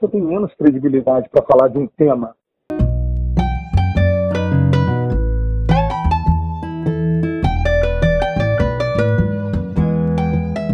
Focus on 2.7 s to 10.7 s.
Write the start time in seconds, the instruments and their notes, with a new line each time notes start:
2.79 upright bass B1, steel-string acoustic guitar B2
3.37 steel-string acoustic guitar F#3, resonator guitar played with a steel bar G5
3.73 upright bass F#2, resonator guitar played with a steel bar G5
3.95 steel-string acoustic guitar F#2, upright bass F#2, resonator guitar played with a steel bar D5
4.31 steel-string acoustic guitar D#4, resonator guitar played with a steel bar B4
4.52 steel-string acoustic guitar C#3
4.73 resonator guitar played with a steel bar B4
4.87 steel-string acoustic guitar B2
5.10 upright bass A1, steel-string acoustic guitar A2
5.69 steel-string acoustic guitar E3, resonator guitar played with a steel bar C#5 A5
5.90 resonator guitar played with a steel bar G5 B5
6.04 upright bass E2
6.11 resonator guitar played with a steel bar A5
6.26 upright bass E2, steel-string acoustic guitar E3
6.63 steel-string acoustic guitar E4
6.86 steel-string acoustic guitar E3 A4
7.23 steel-string acoustic guitar E4
7.43 upright bass E1, steel-string acoustic guitar E2, resonator guitar played with a steel bar G5
7.65 resonator guitar played with a steel bar D5
7.83 resonator guitar played with a steel bar B4
8.02 steel-string acoustic guitar E3, resonator guitar played with a steel bar D5
8.22 resonator guitar played with a steel bar G5
8.36 upright bass A1, resonator guitar played with a steel bar D5
8.59 upright bass B1, steel-string acoustic guitar B2, resonator guitar played with a steel bar B4
8.80 resonator guitar played with a steel bar D5
8.95 upright bass A2, resonator guitar played with a steel bar B4
9.18 upright bass G#2, steel-string acoustic guitar F#3
9.53 upright bass F#2
9.76 steel-string acoustic guitar E2 E3 G#3 B3 G#4, upright bass E2
10.18 resonator guitar played with a steel bar G5
10.33 steel-string acoustic guitar E3
10.56 resonator guitar played with a steel bar E5
10.69 upright bass B1